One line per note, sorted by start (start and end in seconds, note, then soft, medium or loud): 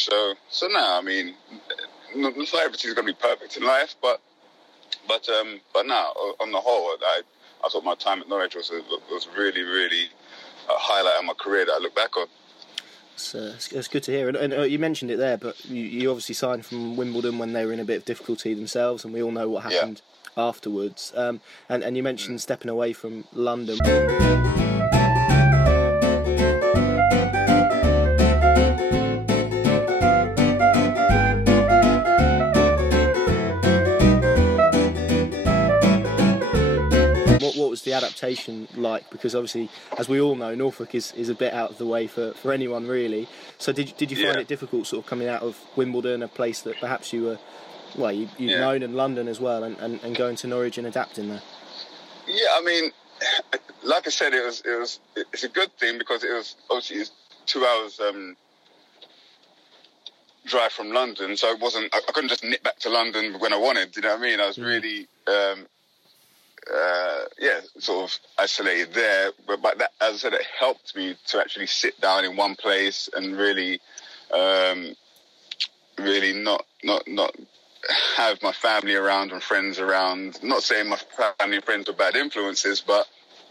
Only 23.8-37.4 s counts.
23.80 24.06 D2 medium
23.85 23.96 D3 medium
23.85 23.96 A3 medium
23.85 23.96 C4 loud
23.85 23.96 F#4 medium
23.85 23.96 A4 loud
23.85 24.06 C5 medium
24.07 24.21 C4 soft
24.07 24.21 F#4 medium
24.07 24.20 A4 medium
24.07 24.53 B4 medium
24.19 24.48 B1 medium
24.19 24.32 B2 medium
24.19 24.32 G3 loud
24.19 24.32 A3 medium
24.19 24.32 D#4 medium
24.19 24.32 G4 medium
24.19 24.31 B4 loud
24.44 24.57 A3 medium
24.44 24.57 D#4 medium
24.44 24.56 G4 medium
24.55 24.85 A1 medium
24.55 24.78 C#3 medium
24.55 24.78 E3 medium
24.55 24.77 G3 medium
24.55 24.78 A3 medium
24.55 24.78 C#4 medium
24.55 24.78 E4 medium
24.55 24.78 G4 medium
24.55 24.78 A4 medium
24.79 24.95 E5 medium
24.92 25.23 B1 medium
24.92 25.04 C#3 loud
24.92 25.04 E3 medium
24.92 25.03 G3 loud
24.92 25.04 A3 loud
24.92 25.04 C#4 loud
24.92 25.04 E4 loud
24.92 25.04 G4 loud
24.92 25.04 A4 loud
24.92 25.31 A5 medium
25.15 25.29 A3 soft
25.15 25.29 C#4 medium
25.15 25.28 G4 medium
25.28 25.59 C#2 medium
25.28 25.40 C#3 medium
25.28 25.40 E3 medium
25.28 25.40 G3 medium
25.28 25.40 A3 medium
25.28 25.41 C#4 loud
25.28 25.40 E4 medium
25.28 25.41 G4 loud
25.28 25.40 A4 medium
25.28 25.54 G5 medium
25.52 25.65 A3 medium
25.52 25.65 C#4 medium
25.52 25.65 G4 medium
25.52 25.68 E5 medium
25.64 26.52 D2 medium
25.64 25.86 D3 medium
25.64 25.87 A3 medium
25.64 25.87 C4 medium
25.64 25.87 F#4 medium
25.64 25.87 A4 medium
25.64 26.25 D5 medium
26.01 26.13 D3 medium
26.01 26.13 A3 medium
26.01 26.13 C4 medium
26.01 26.13 F#4 loud
26.01 26.13 A4 loud
26.24 26.37 C4 soft
26.24 26.37 F#4 soft
26.24 26.37 A4 medium
26.37 26.48 D3 medium
26.37 26.49 A3 medium
26.37 26.49 C4 medium
26.37 26.49 F#4 medium
26.37 26.49 A4 medium
26.37 26.59 C5 medium
26.61 26.75 C4 soft
26.61 26.75 F#4 medium
26.61 26.74 A4 medium
26.61 26.76 D5 medium
26.74 27.61 G1 medium
26.74 26.96 D3 medium
26.74 26.96 F3 medium
26.74 26.96 B3 medium
26.74 26.96 D4 medium
26.74 26.96 G4 medium
26.74 26.97 E5 medium
26.97 27.13 F5 medium
27.10 27.22 D3 medium
27.10 27.22 F3 medium
27.10 27.22 B3 medium
27.10 27.22 D4 medium
27.10 27.22 G4 medium
27.10 27.32 F#5 medium
27.33 27.46 B3 soft
27.33 27.47 D4 medium
27.33 27.46 G4 medium
27.33 27.48 G5 medium
27.47 27.58 D3 medium
27.47 27.58 F3 medium
27.47 27.58 B3 medium
27.47 27.59 D4 medium
27.47 27.59 G4 loud
27.47 27.69 F5 medium
27.69 27.83 B3 medium
27.69 27.83 D4 soft
27.69 27.83 G4 medium
27.69 27.84 E5 medium
27.82 28.70 D2 medium
27.82 28.04 D3 medium
27.82 28.04 A3 medium
27.82 28.04 C4 medium
27.82 28.04 F#4 medium
27.82 28.05 A4 medium
27.82 28.04 D5 medium
28.05 28.21 C5 medium
28.18 28.30 D3 medium
28.18 28.30 A3 loud
28.18 28.30 C4 medium
28.18 28.30 F#4 loud
28.18 28.30 A4 medium
28.18 28.41 E5 medium
28.41 28.55 C4 soft
28.41 28.55 F#4 medium
28.41 28.55 A4 medium
28.41 28.58 F5 medium
28.55 28.67 D3 medium
28.55 28.67 A3 medium
28.55 28.67 C4 medium
28.55 28.67 F#4 medium
28.55 28.67 A4 loud
28.55 29.29 F#5 medium
28.78 28.91 C4 soft
28.78 28.91 F#4 medium
28.78 28.91 A4 medium
28.91 29.78 A1 medium
28.91 29.13 D3 medium
28.91 29.13 A3 medium
28.91 29.13 C4 medium
28.91 29.13 F#4 medium
28.91 29.13 A4 medium
29.28 29.39 D3 medium
29.28 29.40 A3 medium
29.28 29.40 C4 medium
29.28 29.40 F#4 medium
29.28 29.40 A4 loud
29.51 29.63 C4 soft
29.51 29.63 F#4 medium
29.51 29.64 A4 medium
29.64 29.75 D3 medium
29.64 29.76 A3 medium
29.64 29.76 C4 medium
29.64 29.76 F#4 medium
29.64 29.76 A4 medium
29.64 29.86 D5 medium
29.87 30.01 C4 medium
29.87 30.01 F#4 medium
29.87 30.00 A4 medium
29.87 30.03 F#5 medium
30.01 30.88 G1 medium
30.01 30.22 D3 medium
30.01 30.22 F3 medium
30.01 30.23 B3 medium
30.01 30.23 D4 medium
30.01 30.23 G4 medium
30.01 30.23 F5 medium
30.23 30.39 A4 medium
30.37 30.48 D3 medium
30.37 30.48 F3 medium
30.37 30.48 B3 loud
30.37 30.49 D4 medium
30.37 30.49 G4 medium
30.37 30.59 D5 medium
30.59 30.73 B3 soft
30.59 30.73 D4 soft
30.59 30.73 G4 medium
30.59 30.75 F5 medium
30.73 30.84 D3 medium
30.73 30.85 F3 medium
30.73 30.85 B3 medium
30.73 30.85 D4 medium
30.73 30.85 G4 medium
30.73 30.96 E5 medium
30.95 31.08 B3 medium
30.95 31.09 D4 medium
30.95 31.09 G4 medium
30.95 31.11 F5 medium
31.09 31.96 G#1 medium
31.09 31.30 D3 medium
31.09 31.31 G#3 medium
31.09 31.31 B3 medium
31.09 31.31 F4 medium
31.09 31.31 G#4 medium
31.09 31.32 G5 loud
31.33 31.48 A#4 soft
31.46 31.57 D3 medium
31.46 31.57 G#3 medium
31.46 31.58 B3 medium
31.46 31.58 F4 medium
31.46 31.58 G#4 loud
31.46 31.70 D5 medium
31.68 31.81 B3 soft
31.68 31.81 F4 medium
31.68 31.82 G#4 medium
31.68 31.83 F5 loud
31.82 31.94 D3 medium
31.82 31.93 G#3 loud
31.82 31.94 B3 medium
31.82 31.94 F4 medium
31.82 31.94 G#4 medium
31.82 32.04 E5 medium
32.05 32.19 B3 soft
32.05 32.18 F4 soft
32.05 32.18 G#4 medium
32.05 32.20 F5 medium
32.18 33.05 D2 medium
32.18 32.40 D3 medium
32.18 32.40 A3 medium
32.18 32.40 C4 medium
32.18 32.40 F#4 medium
32.18 32.40 A4 medium
32.18 32.39 F#5 loud
32.40 32.54 E5 medium
32.53 32.66 D3 medium
32.53 32.66 A3 medium
32.53 32.66 C4 medium
32.53 32.66 F#4 loud
32.53 32.67 A4 medium
32.53 32.76 D5 medium
32.77 32.91 C4 medium
32.77 32.91 F#4 medium
32.77 32.91 A4 medium
32.77 32.94 C#5 medium
32.91 33.02 D3 medium
32.91 33.02 A3 medium
32.91 33.03 C4 medium
32.91 33.03 F#4 medium
32.91 33.03 A4 medium
32.91 33.14 C5 medium
33.13 33.28 C4 soft
33.13 33.28 F#4 medium
33.13 33.27 A4 medium
33.13 33.29 B4 medium
33.27 33.85 F#2 medium
33.27 33.49 C3 medium
33.27 33.49 E3 medium
33.27 33.48 F#3 medium
33.27 33.49 A3 medium
33.27 33.48 C4 medium
33.27 33.49 E4 medium
33.27 33.49 F#4 medium
33.27 33.49 A4 medium
33.49 33.65 B4 medium
33.63 33.74 C3 loud
33.63 33.75 E3 medium
33.63 33.74 F#3 medium
33.63 33.75 A3 medium
33.63 33.75 C4 medium
33.63 33.75 E4 medium
33.63 33.75 F#4 medium
33.63 33.75 A4 medium
33.63 33.87 C5 medium
33.85 33.99 A3 medium
33.85 33.99 E4 medium
33.85 33.99 F#4 medium
33.85 34.01 D5 medium
33.99 34.29 B1 medium
33.99 34.11 B2 medium
33.99 34.11 G3 medium
33.99 34.11 A3 medium
33.99 34.11 D#4 medium
33.99 34.11 G4 medium
33.99 34.11 B4 medium
33.99 34.21 D#5 medium
34.22 34.36 A3 soft
34.22 34.36 D#4 medium
34.22 34.35 G4 medium
34.22 34.37 C5 medium
34.35 35.23 E2 medium
34.35 34.58 E3 medium
34.35 34.57 G3 medium
34.35 34.57 B3 medium
34.35 34.58 D4 medium
34.35 34.57 E4 medium
34.35 34.58 G4 medium
34.35 34.58 B4 medium
34.35 34.57 B4 medium
34.58 34.67 E5 loud
34.72 34.84 E3 medium
34.72 34.83 G3 medium
34.72 34.84 B3 medium
34.72 34.84 D4 loud
34.72 34.84 E4 medium
34.72 34.84 G4 medium
34.72 34.84 B4 loud
34.95 35.08 B3 soft
34.95 35.08 D4 medium
34.95 35.08 G4 medium
35.08 35.20 E3 medium
35.08 35.20 G3 medium
35.08 35.20 B3 medium
35.08 35.20 D4 medium
35.08 35.20 E4 medium
35.08 35.20 G4 loud
35.08 35.20 B4 medium
35.32 35.45 B3 medium
35.32 35.45 D4 medium
35.32 35.44 G4 medium
35.45 36.32 A1 medium
35.45 35.66 C#3 medium
35.45 35.67 E3 medium
35.45 35.66 G3 medium
35.45 35.67 A3 medium
35.45 35.67 C#4 medium
35.45 35.66 E4 medium
35.45 35.67 G4 medium
35.45 35.67 A4 medium
35.45 35.67 E5 medium
35.68 35.84 D5 medium
35.82 35.93 C#3 medium
35.82 35.93 E3 loud
35.82 35.93 G3 medium
35.82 35.93 A3 medium
35.82 35.93 C#4 loud
35.82 35.93 E4 loud
35.82 35.93 G4 loud
35.82 35.93 A4 loud
35.82 36.06 C#5 medium
36.04 36.18 A3 soft
36.04 36.18 C#4 medium
36.04 36.17 G4 medium
36.04 36.20 B4 medium
36.18 36.29 C#3 medium
36.18 36.29 E3 medium
36.18 36.29 G3 medium
36.18 36.29 A3 medium
36.18 36.30 C#4 loud
36.18 36.29 E4 medium
36.18 36.30 G4 medium
36.18 36.29 A4 medium
36.18 36.43 C#5 medium
36.41 36.54 A3 soft
36.41 36.54 C#4 medium
36.41 36.54 G4 medium
36.41 36.56 B4 medium
36.53 37.11 D2 loud
36.53 36.76 D3 medium
36.53 36.76 A3 medium
36.53 36.76 C4 medium
36.53 36.76 F#4 medium
36.53 36.76 A4 medium
36.77 36.93 B4 medium
36.91 37.02 D3 medium
36.91 37.02 A3 loud
36.91 37.02 C4 loud
36.91 37.03 F#4 medium
36.91 37.03 A4 loud
36.91 37.15 C5 medium
37.13 37.27 C4 soft
37.13 37.27 F#4 medium
37.13 37.27 A4 medium
37.13 37.29 C#5 medium
37.26 37.39 B1 loud
37.26 37.38 B2 medium
37.26 37.38 G3 medium
37.26 37.38 A3 medium
37.26 37.39 D#4 loud
37.26 37.39 G4 loud
37.26 37.38 B4 loud
37.26 37.39 D#5 medium